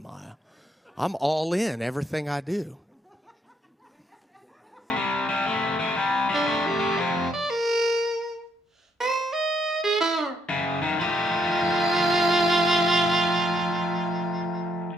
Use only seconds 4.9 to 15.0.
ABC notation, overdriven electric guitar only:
X:1
M:4/4
L:1/8
Q:"Swing" 1/4=119
K:Fmix
V:1 name="Overdriven electric guitar" clef=bass
[C,G,] [C,G,] [C,A,] [C,A,] [C,G,] [C,G,] [C,A,] [C,A,] | [F,,C,] z6 z | z6 [_G,,_D,] [G,,E,] | [F,A,EG]8- |
[F,A,EG]8 |]